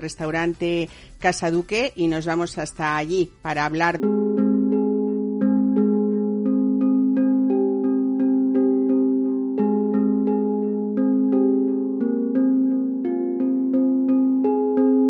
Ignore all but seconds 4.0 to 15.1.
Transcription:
\new Staff \with { instrumentName = "Steel tongue drum" } { \time 4/4 \key f \dorian \tempo 4 = 86 << { aes'8 c'8 aes'4 c'8 aes'4 c'8 | c'4 g'8 c'4 g'8 c'4 | aes'8 c'8 aes'4 r8 g'4 bes8 | r4 f'8 c'4 r8 aes'8 r8 | } \\ { aes8 aes4. aes16 r16 aes4. | r8 c'4. c'16 r16 c'4. | aes8 aes4. c'16 r16 c'4. | c'2 c'8 c'8 r8 c'8 | } >> }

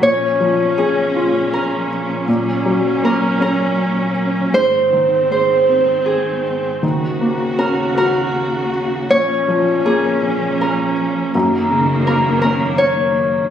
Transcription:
<<
  \new Staff \with { instrumentName = "Harp" } { \time 3/4 \key bes \minor \tempo 4 = 80 des''4 aes'4 bes'8. r16 | r4 bes'8 bes'4. | c''4 c''4 aes'8. r16 | r4 bes'8 bes'4. |
des''4 aes'4 bes'8. r16 | r4 bes'8 bes'8 des''4 | }
  \new Staff \with { instrumentName = "Felt piano" } { \time 3/4 \key bes \minor bes,8 f8 des'8 f'4. | bes,8 ges8 bes8 des'4. | aes,8 ees8 aes8 c'4. | ees8 bes8 des'8 ges'4. |
bes,8 f8 bes8 des'4. | ges,8 des8 bes8 des'4. | }
  \new Staff \with { instrumentName = "String section" } { \clef bass \time 3/4 \key bes \minor <bes, f des'>2. | <ges des'>2. | <aes, ees c'>2. | <ees, des ges'>2. |
<bes, f des'>2. | <ges, ees bes>2. | }
>>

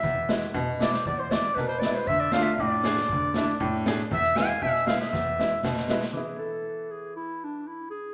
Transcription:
<<
  \new Staff \with { instrumentName = "Cor anglais" } { \time 4/4 \tempo 4 = 118 e''8 r4 d''8 d''16 c''16 d''8 b'4 | e''8 f''8 d''2~ d''8 r8 | e''8 gis''8 e''8 f''16 e''4. r8. | r1 | }
  \new Staff \with { instrumentName = "Clarinet" } { \time 4/4 e''8 r4 d''16 c''16 d''16 c''16 d''8 b'16 c''16 d''16 c''16 | e''16 d''16 f''16 e''16 d''2~ d''8 r8 | e''8 gis''16 f''16 e''8 f''16 e''4. r8. | gis'8 a'4 gis'8 e'8 d'8 e'8 gis'8 | }
  \new Staff \with { instrumentName = "Upright piano" } { \time 4/4 << { r8 <gis b e'>16 r8. <gis b e'>16 r8. <gis b e'>16 r8. <gis b e'>16 r16 | r8 <a d' f'>16 r8. <a d' gis'>16 r8. <a d' e'>16 r8. <a d' gis'>16 r16 | r8 <gis b e'>16 r8. <gis b e'>16 r8. <gis b e'>16 r8. <gis b e'>16 r16 | <e b e'>1 | } \\ { e,4 b,4 e,4 b,4 | d,4 a,4 d,4 a,4 | e,4 b,4 e,4 b,4 | r1 | } >> }
  \new DrumStaff \with { instrumentName = "Drums" } \drummode { \time 4/4 <bd sn>8 sn16 sn16 bd8 sn16 sn16 bd8 sn8 <bd sn>8 sn8 | bd8 sn8 bd8 sn16 sn16 bd8 sn16 sn16 bd8 sn8 | <bd sn>16 sn16 sn8 bd16 sn16 sn16 sn16 <bd sn>8 sn8 <bd sn>16 sn16 sn16 sn16 | r4 r4 r4 r4 | }
>>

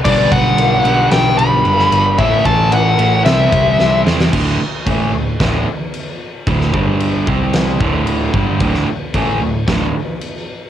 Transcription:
<<
  \new Staff \with { instrumentName = "Lead electric guitar" } { \time 4/4 \key d \mixolydian \tempo 4 = 112 d''8 fis''4. g''8 b''4. | e''8 a''8 fis''4 e''4. r8 | r1 | r1 |
r1 | }
  \new Staff \with { instrumentName = "Distorted electric guitar" } { \clef bass \time 4/4 \key d \mixolydian <g, d g>2 <g, d g>2 | <a, e a>2 <c g c'>2 | r1 | r1 |
r1 | }
  \new Staff \with { instrumentName = "Overdriven electric guitar" } { \clef bass \time 4/4 \key d \mixolydian <g, d g>4. <g, d g>4. <g, d g>4 | <a, e a>4. <a, e a>8 <c g c'>4. <c g c'>8 | <d, a, d>8 r8 <a, e a>8 <d, a,>8 <d, a, d>8 r4. | <d, a, d>8 <g, d g>4 <c g c'>4 <d, a, d>4 <g, d g>8 |
<d, a, d>8 r8 <a, e a>8 <d, a,>8 <d, a, d>8 r4. | }
  \new Staff \with { instrumentName = "Distorted electric guitar" } { \clef bass \time 4/4 \key d \mixolydian <g, d g>1 | <a, e a>2 <c g c'>2 | <d, a, d>8 r8 <a, e a>8 <d, a,>8 <d, a, d>8 r4. | <d, a, d>8 <g, d g>4 <c g c'>4 <d, a, d>4 <g, d g>8 |
<d, a, d>8 r8 <a, e a>8 <d, a,>8 <d, a, d>8 r4. | }
  \new Staff \with { instrumentName = "Picked electric bass" } { \clef bass \time 4/4 \key d \mixolydian b,,8 b,,8 b,,8 b,,8 b,,8 b,,8 fis,,8 g,,8 | a,,8 a,,8 a,,8 a,,8 c,8 c,8 c,8 e,8 | d,,8 r8 a,,8 d,,8 d,,8 r4. | d,,8 g,,4 c,4 d,,4 g,,8 |
d,,8 r8 a,,8 d,,8 d,,8 r4. | }
  \new DrumStaff \with { instrumentName = "Drums" } \drummode { \time 4/4 <cymc bd>8 <bd cymr>8 cymr8 cymr8 <cymr sn>8 cymr8 cymr16 sn16 cymr8 | <bd cymr>8 <bd cymr>8 cymr8 cymr8 <cymr sn>8 <bd cymr>8 sn8 sn16 sn16 | <cymc bd>4 <cymc bd>4 <cymc bd sn>4 cymc4 | <cymc bd>16 sn16 bd8 cymc8 bd8 <cymc sn>8 bd8 cymc8 bd8 |
<cymc bd>16 sn8. <cymc bd>4 <cymc bd sn>4 cymc4 | }
>>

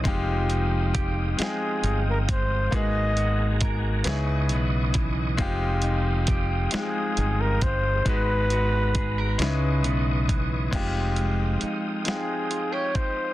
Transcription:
<<
  \new Staff \with { instrumentName = "Tonewheel organ" } { \time 6/8 \key f \minor \tempo 4. = 45 <f'' g'' ees'''>2. | <ges'' aes'' bes''>4. <ees'' des''' ees'''>4. | <f'' g'' ees'''>2. | <ges'' bes'' ces'''>4. <ees'' des''' ees'''>4. |
<f'' g'' ees'''>2. | }
  \new Staff \with { instrumentName = "Tonewheel organ" } { \clef bass \time 6/8 \key f \minor aes2.~ | aes4. ces''4. | aes2.~ | aes4. ces''4. |
aes2. | }
  \new Staff \with { instrumentName = "Flugelhorn" } { \time 6/8 \key f \minor r4. aes'8. bes'16 c''8 | ees''4 r2 | r4. aes'8. bes'16 c''8 | ces''2 r4 |
r4. aes'8. des''16 c''8 | }
  \new Staff \with { instrumentName = "Grand piano" } { \time 6/8 \key f \minor <aes c' ees' f' g'>4 r8 <aes c' ees' f' g''>4 r8 | <bes ces' ees' ges' aes'>4 r8 <ces' des' ees' fes' aes'>4 r8 | <aes c' ees' f' g'>4 r8 <aes c' ees' f' g''>4 r8 | <aes ces' ees' ges' ces''>4 r8 <aes des' ees' fes' ces''>4 r8 |
<aes c' ees' f' g'>4 r8 <aes c' ees' f' g''>4 r8 | }
  \new Staff \with { instrumentName = "Clean electric guitar" } { \time 6/8 \key f \minor f8 ees'8 g'8 aes8 ees'8 aes8 | aes8 ges'8 bes'8 des8 ces'8 fes8 | f8 ees'8 g'8 aes8 ees'8 aes8 | aes8 ges'8 aes'16 bes'16 des8 ces'8 fes8 |
f8 aes8 ees'8 aes8 f'16 g'16 ees'8 | }
  \new Staff \with { instrumentName = "Fretless electric bass" } { \clef bass \time 6/8 \key f \minor f,,4. r8 g,,4 | aes,,4. des,8 ces,4 | f,,4. r8 g,,4 | aes,,4. des,8 ces,4 |
f,,4 r2 | }
  \new DrumStaff \with { instrumentName = "Drums" } \drummode { \time 6/8 <hh bd>8 hh8 <hh bd>8 <hh sn>8 hh8 <hh bd>8 | <hh bd>8 hh8 <hh bd>8 <hh sn>8 hh8 <hh bd>8 | <hh bd>8 hh8 <hh bd>8 <hh sn>8 hh8 <hh bd>8 | <hh bd>8 hh8 <hh bd>8 <hh sn>8 hh8 <hh bd>8 |
<cymc hh bd>8 hh8 hh8 <hh sn>8 hh8 <hh bd>8 | }
>>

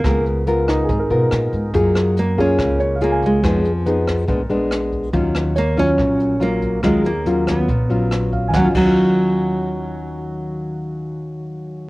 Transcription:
<<
  \new Staff \with { instrumentName = "Grand piano" } { \time 4/4 \key ees \minor \tempo 4 = 141 << { aes'4. ees'16 aes'16 bes'2~ | bes'4 r4. des''16 f''16 aes''4~ | aes''4 r2. | r4 des''2.~ |
des''16 r2. r16 f''16 aes''16~ | aes''8. r2. r16 | r1 | } \\ { r1 | r1 | r1 | r1 |
r1 | ges''8 ges'2.~ ges'8~ | ges'1 | } >> }
  \new Staff \with { instrumentName = "Nylon-string guitar" } { \time 4/4 \key ees \minor << { <ces' f' bes'>4 <ces' f' bes'>4 r8 <ces' f' bes'>4. | <bes f' aes'>4 r8 <bes f' aes'>4. <bes f' aes'>4 | <ces' ees' aes'>8 r8 <ces' ees' aes'>4 <aes ces' d'>8 <aes ces' d'>4. | <ges des' f'>4 r8 <ges des' f'>4. <ges des' f'>4 |
<ges des' f'>8 r8 <ges des' f'>4 r8 <ges des' f'>4. | <ees ges des' f'>8 <ees ges des' f'>2.~ <ees ges des' f'>8~ | <ees ges des' f'>1 | } \\ { des2 aes,2 | ges2 des2 | f2 bes,2 | ees2 bes,2 |
ees2 bes,2 | r1 | r1 | } >> }
  \new Staff \with { instrumentName = "Nylon-string guitar" } { \time 4/4 \key ees \minor bes8 r2. r8 | r4 bes8 des'4 r8 bes8 aes8~ | aes8 r2. r8 | r4 bes8 des'4. bes4 |
aes8 bes4 ces'2 r8 | ges8 ges2.~ ges8~ | ges1 | }
  \new Staff \with { instrumentName = "Upright bass" } { \clef bass \time 4/4 \key ees \minor des,2 aes,,8 ces8 bes,8 aes,8 | ges,2 des,2 | f,2 bes,,2 | ees,2 bes,,2 |
ees,2 bes,,2 | ees,8 ees,2.~ ees,8~ | ees,1 | }
  \new DrumStaff \with { instrumentName = "Drums" } \drummode { \time 4/4 <hh bd ss>8 hh8 hh8 <hh bd ss>8 <hh bd>8 hh8 <hh ss>8 <hh bd>8 | <hh bd>8 <hh ss>8 hh8 <hh bd>8 <hh bd ss>8 hh8 hh8 <hh bd>8 | <hh bd ss>8 hh8 hh8 <hh bd ss>8 <hh bd>8 hh8 <hh ss>8 <hh bd>8 | <hh bd>8 <hh ss>8 hh8 <hh bd>8 <hh bd ss>8 hh8 hh8 <hh bd>8 |
<hh bd ss>8 hh8 hh8 <hh bd ss>8 <hh bd>8 hh8 <hh ss>8 <hh bd>8 | <bd sn>8 <cymc bd>8 r4 r4 r4 | r4 r4 r4 r4 | }
>>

